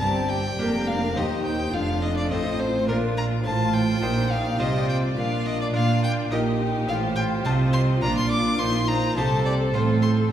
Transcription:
0.00 G1 G2 C4 G4 D5 A5
0.29 G5
0.58 F1 F2 A#3 D4 G4 A#4 D5
0.88 D4 F5
1.16 D#2 C4 D#4 G4 C5 D#5
1.45 G5
1.73 F1 F2 D4 F4 A4 F5
2.02 D#5
2.17 D5
2.30 A1 A2 C4 D#4 A4 D#5
2.60 C5
2.87 A#1 A#2 D4 F4 A#4
3.17 A#5
3.44 A1 A2 F4 C5 A5
3.74 G5
4.01 A#1 A#2 D#4 F4 G4 C5
4.31 D5 F5
4.59 C2 C3 C4 D#4 F4 C5 D#5
4.89 G5
5.16 A#1 A#2 D4 F4 F5
5.46 D#5
5.61 D5
5.74 A#2 A#3 D4 F4 A#4 F5
6.04 G5
6.30 A#1 A#2 D#4 G4 A#4 D#5
6.59 D#4
6.87 A1 A2 F4 C5 F5
7.16 G5
7.44 C2 C3 C4 D#4 F4 C5 D#5 A5
7.73 C6
8.02 A#1 A#2 D4 F4 A#4 D5 A#5
8.17 C6
8.31 D6
8.59 A#1 A#2 D#4 C5 C6
8.88 A#5
9.16 C2 C3 C4 D#4 G4 A4 C5 A5
9.45 D5
9.74 A1 A2 C4 F4 C5
10.02 C6

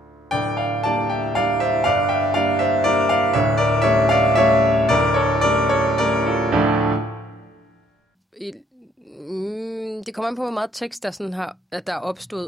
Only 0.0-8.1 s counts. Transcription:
Already playing: D2 D3 A3 F4
0.31 D1 D2 D5 G5
0.57 D5 F5
0.83 G3 A#3 D4 D5 A5
1.10 E5 G5
1.35 G3 A#3 D4 D5 F5
1.60 C5 E5
1.84 G1 G2 D5 F5
2.09 E5 G5
2.34 G3 A#3 D4 D5 F5
2.59 C5 E5
2.84 G3 A#3 D4 A#4 D5
3.09 D5 F5
3.33 D1 D2 C#5 E5
3.58 A#4 D5
3.82 G3 A3 C#4 C#5 E5
4.09 D5 F5
4.35 G3 A3 C#4 C#5 E5
4.89 D1 D2 A#4 D5
5.14 A4 C#5
5.41 G3 A3 C#4 A#4 D5
5.69 A4 C#5
5.98 G3 A3 C#4 A#4 D5
6.26 F4 A4
6.52 D2 A2 F3 A3 D4 F4 D5

